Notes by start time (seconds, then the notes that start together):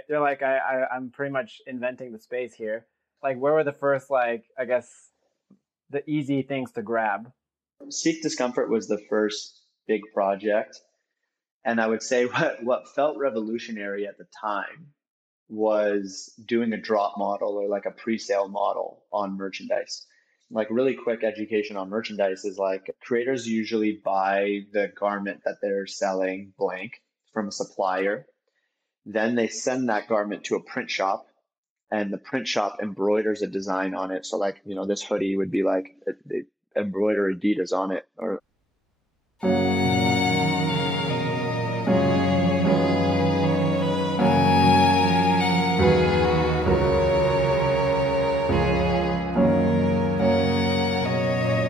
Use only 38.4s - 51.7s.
39.43 F#2 C#3 A#3 F#4 A#4 C#5 F#5
39.86 A#2
40.28 D#3
40.69 C#3 F5
41.10 B2 D#5
41.51 A#2
41.87 F#2 C#3 G#3 F4 G#4 C#5
42.30 F3
42.65 F#2 D#3 G#3 F4 G#4 B4 C#5
43.43 C#5
43.81 B4
44.19 F#2 C#3 A#3 F#4 A#4 C#5 G#5
44.62 F#3
45.03 F3
45.40 F#5
45.79 D#2 F#3 F#4 G#4 B4
45.84 D#3
46.25 F#4
46.66 C#2 F#3 F#4 A#4 C#5
46.70 C#3
48.49 C#2 G#3 F4 G#4 C#5
48.53 F3
49.36 F#2 D#3 A#3 C#4 A#4 C#5
49.80 C#3
50.20 F#2 A#3 C#4 A#4 C#5 F#5
51.04 B2 C#5 D#5
51.45 A#2